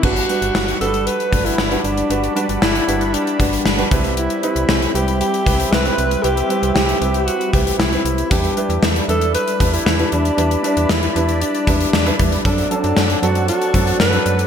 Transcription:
Already playing: D3 B3 G4
0.03 G1 G3 D4 F#4 B4 D5 F#5 B5, kick, crash
0.16 closed hi-hat
0.29 G3 D4 F#4 B4, closed hi-hat
0.42 G1, closed hi-hat
0.55 G1, snare
0.68 closed hi-hat
0.80 G1 G3 D4 F#4 A4 B4, closed hi-hat
0.94 closed hi-hat
1.07 B4, closed hi-hat
1.20 closed hi-hat
1.31 G1 G3 D4 F#4 B4, kick, closed hi-hat
1.46 E4, closed hi-hat
1.58 G1, snare
1.70 G3 D4 F#4 B4, closed hi-hat
1.84 G1 D4, closed hi-hat
1.97 closed hi-hat
2.09 G1 G3 D4 F#4 B4, closed hi-hat
2.24 closed hi-hat
2.35 G3 D4 F#4 B4, closed hi-hat
2.49 G1, closed hi-hat
2.62 G1 E4, snare
2.75 closed hi-hat
2.87 G1 G3 D4 F#4 B4, closed hi-hat
3.01 closed hi-hat
3.14 D4, closed hi-hat
3.27 closed hi-hat
3.38 G1 G3 D4 F#4 B4, kick, closed hi-hat
3.53 closed hi-hat
3.66 G1, snare
3.77 G3 D4 F#4 B4, closed hi-hat
3.91 C2 G3 C4 E4 B4 E5, kick, closed hi-hat
4.04 closed hi-hat
4.17 E4, closed hi-hat
4.30 closed hi-hat
4.42 G3 C4 E4 B4, closed hi-hat
4.56 C2, closed hi-hat
4.69 C2, snare
4.82 closed hi-hat
4.94 C2 G3 C4 E4 G4 B4, closed hi-hat
5.08 closed hi-hat
5.21 G4, closed hi-hat
5.34 closed hi-hat
5.45 C2 G3 C4 E4 B4, kick, closed hi-hat
5.60 closed hi-hat
5.72 C2 B4, snare
5.84 G3 C4 E4 B4, closed hi-hat
5.98 C2, closed hi-hat
6.11 closed hi-hat
6.23 C2 G3 C4 E4 G4 B4, closed hi-hat
6.37 closed hi-hat
6.49 G3 C4 E4 B4, closed hi-hat
6.63 C2, closed hi-hat
6.74 C2 G4, snare
6.89 closed hi-hat
7.01 C2 G3 C4 E4 B4, closed hi-hat
7.14 closed hi-hat
7.26 F#4, closed hi-hat
7.41 closed hi-hat
7.53 C2 G3 C4 E4 G4 B4, kick, closed hi-hat
7.67 closed hi-hat
7.79 C2 E4, snare
7.92 G3 C4 E4 B4, closed hi-hat
8.05 C2, closed hi-hat
8.18 closed hi-hat
8.30 E2 G3 D4 E4 G4 B4 D5 B5, kick, closed hi-hat
8.44 closed hi-hat
8.56 G3 D4 E4 B4, closed hi-hat
8.69 E2, closed hi-hat
8.83 E2, snare
8.96 closed hi-hat
9.08 E2 G3 D4 E4 A4 B4, closed hi-hat
9.21 closed hi-hat
9.35 B4, closed hi-hat
9.48 closed hi-hat
9.60 E2 G3 D4 E4 B4, kick, closed hi-hat
9.74 E4, closed hi-hat
9.86 E2, snare
9.98 G3 D4 E4 B4, closed hi-hat
10.12 E2 D4, closed hi-hat
10.25 closed hi-hat
10.37 E2 G3 D4 E4 B4, closed hi-hat
10.51 closed hi-hat
10.63 G3 D4 E4 B4, closed hi-hat
10.77 E2, closed hi-hat
10.89 E2 E4, snare
11.03 closed hi-hat
11.15 E2 G3 D4 E4 B4, closed hi-hat
11.29 closed hi-hat
11.42 D4, closed hi-hat
11.55 closed hi-hat
11.67 E2 G3 D4 E4 B4, kick, closed hi-hat
11.80 closed hi-hat
11.93 E2, snare
12.06 G3 D4 E4 B4, closed hi-hat
12.19 E2, kick, closed hi-hat
12.32 closed hi-hat
12.44 F#2 F#3 C4 D4 A4 F#5 A5, kick, closed hi-hat
12.58 closed hi-hat
12.70 F#3 C4 D4 A4, closed hi-hat
12.84 F#2, closed hi-hat
12.97 F#2, snare
13.10 closed hi-hat
13.22 F#2 F#3 C4 D4 F#4 A4, closed hi-hat
13.35 closed hi-hat
13.48 F#4, closed hi-hat
13.62 closed hi-hat
13.74 F#2 F#3 C4 D4 A4, kick, closed hi-hat
13.87 closed hi-hat
14.00 F#2 B4, snare
14.12 F#3 C4 D4 A4, closed hi-hat
14.26 F#2, closed hi-hat
14.39 closed hi-hat

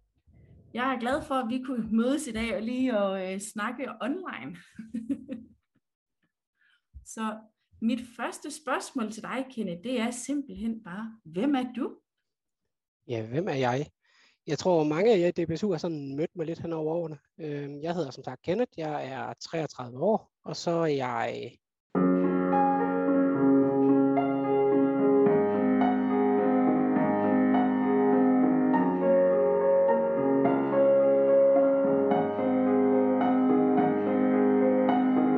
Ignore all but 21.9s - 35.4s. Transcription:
21.95 F#2
22.24 C#4
22.52 G#5
22.80 A#4
23.08 C#4
23.34 C#3
23.62 C#3
23.89 C#4
24.17 F5
24.44 G#4
24.72 C#4
24.99 G#3
25.26 G#2
25.54 C4
25.81 F#5
26.10 G#4
26.38 C4
26.67 D#3
26.96 G#2
27.24 C4
27.54 F#5
27.83 G#4
28.13 C4
28.43 D#3
28.73 F#2 A#5
29.01 A#3 C#5
29.31 G#4
29.60 C#5
29.88 A#3 A#5
30.16 C#3 G#4
30.45 C#2 F5
30.72 C#4 C#5
31.00 G#4
31.28 C#5
31.55 C#4 F5
31.84 G#2 G#4
32.11 G#2 F#5
32.38 C4 C5
32.66 G#4
32.93 C5
33.21 C4 F#5
33.49 D#3 G#4
33.77 G#2 F#5
34.06 C4 C5
34.33 G#4
34.61 C5
34.89 C4 F#5
35.16 D#3 G#4

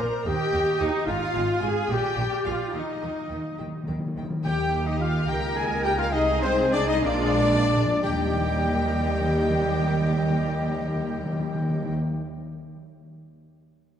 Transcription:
Already playing: A#2 D5 A#5
0.00 A#4
0.25 D#2 G4 D#5 G5
0.53 D#2 G5
0.79 D#2 D#4 D#5 G5
1.06 G#1 G#2 F4 F5 G#5
1.34 G#1 G#2 G#5
1.62 G#1 G#2 G#4 G#5
1.89 A#1 A#2 G4 D5 G5 G#5
2.17 A#1 A#2 G#5
2.44 A#1 A#2 F4 F5 G#5
2.73 D#2 D#3 D#4 D#5 G5
2.82 D#3
2.89 D#3
2.97 D#3
3.01 D#2 D#3 G5
3.19 D#3
3.27 D#2 D#3 G5
3.36 D#3
3.44 D#3
3.51 D#3
3.58 D#2 D#3 G5
3.68 D#3
3.76 D#3
3.83 D#3 G5
3.87 D#2 D#3
3.99 D#3
4.06 D#3
4.15 D#2 D#3 G5
4.23 D#3
4.30 D#3
4.44 D#2 D#3 A#3 D#4 G4 G5
4.86 D#4 D#5
5.00 F4 F5
5.27 C#2 A#3 D#4 G4 A#4 G5
5.55 G#4 G#5
5.83 G4 G5
5.97 F4 F5
6.11 C2 G#3 D#4 G#4 D#5
6.41 C4 C5
6.45 C4
6.71 D4 D5
6.76 D4
6.87 D#4 D#5
7.03 A#1 G#3 A#3 D4 F4 D5
7.13 A#2
7.22 A#2
7.31 A#2
7.40 A#2
7.49 A#2
7.58 A#2
7.68 A#2
7.77 A#2
7.86 A#2
8.02 D#2 D#3 G3 A#3 G4 D#5 G5
8.10 D#3
8.17 D#3
8.25 D#3
8.32 D#3
8.40 D#3
8.47 D#3
8.55 D#3
8.63 D#3
8.70 D#3
8.77 D#3
8.85 D#3
8.91 D#3
8.99 D#3
9.06 D#3
9.13 D#3
9.21 D#3
9.28 D#3
9.36 D#3
9.43 D#3
9.50 D#3
9.57 D#3
9.65 D#3
9.72 D#3
9.79 D#3
9.87 D#3
9.94 D#3
10.01 D#3
10.08 D#3
10.15 D#3
10.23 D#3
10.30 D#3
10.38 D#3
10.44 D#3
10.51 D#3
10.59 D#3
10.66 D#3
10.74 D#3
10.81 D#3
10.88 D#3
10.96 D#3
11.04 D#3
11.11 D#3
11.18 D#3
11.26 D#3
11.32 D#3
11.40 D#3
11.46 D#3
11.55 D#3
11.62 D#3
11.70 D#3
11.77 D#3
11.84 D#3

